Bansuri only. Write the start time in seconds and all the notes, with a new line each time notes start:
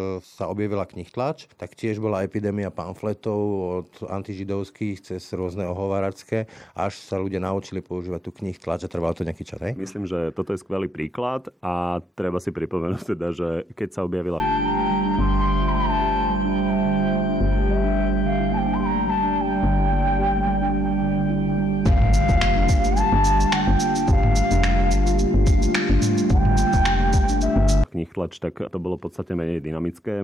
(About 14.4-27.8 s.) Already playing: A5
14.64 A#5
15.19 C6
15.75 A5
17.69 E5
18.25 F5
18.53 A5
18.57 G5
18.74 C6
18.81 C6
18.85 A#5
19.09 A5
19.37 G5 A5
21.87 F5
22.98 A5
23.53 G5
24.08 F5 G5
26.31 G5
27.42 E5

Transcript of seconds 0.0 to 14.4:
sa objavila knih tlač, tak tiež bola epidémia pamfletov od antižidovských cez rôzne ohováracké, až sa ľudia naučili používať tú knih tlač a trvalo to nejaký čas. Hej? Myslím, že toto je skvelý príklad a treba si pripomenúť teda, že keď sa objavila